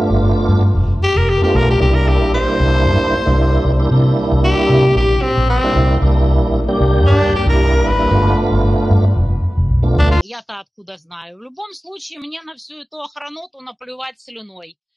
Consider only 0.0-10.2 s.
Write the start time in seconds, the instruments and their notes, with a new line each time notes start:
Already playing: tonewheel organ A3 B3 D4 F4
0.10 fingered electric bass G1
0.48 fingered electric bass G2
0.75 fingered electric bass F1
1.03 tenor saxophone G4
1.16 fingered electric bass F1, tenor saxophone A#4
1.30 tenor saxophone G4
1.41 tonewheel organ A3 B3 D4 F4, tenor saxophone G4
1.55 fingered electric bass B1, tenor saxophone A#4
1.71 tenor saxophone G4
1.80 fingered electric bass C2, tonewheel organ G3 A#3 D4 E4, tenor saxophone G4
1.95 tenor saxophone A#4
2.09 tenor saxophone G4
2.21 fingered electric bass A#1
2.34 tenor saxophone C5
2.47 tonewheel organ G3 A#3 D4 E4
2.60 fingered electric bass C2
2.86 fingered electric bass G2
3.12 muted fingered electric bass stroke
3.26 fingered electric bass C2, tonewheel organ G3 A#3 D4 E4
3.65 fingered electric bass C2
3.80 tonewheel organ G3 A#3 D4 E4
3.91 fingered electric bass C3, tonewheel organ G3 A#3 D4 E4
4.32 fingered electric bass C2
4.44 tenor saxophone G4
4.69 fingered electric bass C3
4.96 fingered electric bass A#1, tenor saxophone G4
5.22 tenor saxophone C4
5.37 fingered electric bass A#1
5.50 tenor saxophone C4
5.64 tonewheel organ G3 A#3 D4 E4
5.75 fingered electric bass C2
6.02 fingered electric bass C2, tonewheel organ G3 A#3 D4 E4
6.42 fingered electric bass A#1
6.68 tonewheel organ G3 A#3 D4 G4
6.80 fingered electric bass C2
7.06 fingered electric bass G2, tenor saxophone D4
7.32 tenor saxophone G4, muted fingered electric bass stroke
7.46 fingered electric bass C2, tonewheel organ G3 A#3 D4 E4, tenor saxophone A#4
7.85 fingered electric bass G#1, tenor saxophone B4
7.99 tonewheel organ G3 A#3 D4 E4
8.11 fingered electric bass G1, tonewheel organ A3 B3 D4 F4
8.51 fingered electric bass G1
8.90 fingered electric bass G2
9.16 fingered electric bass F1
9.57 fingered electric bass F1
9.69 fingered electric bass B1
9.83 tonewheel organ A3 B3 D4 F4
9.96 fingered electric bass D2, tenor saxophone D4
10.11 tenor saxophone F4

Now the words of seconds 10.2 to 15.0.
Я-то откуда знаю. В любом случае, мне на всю эту охраноту наплевать слюной.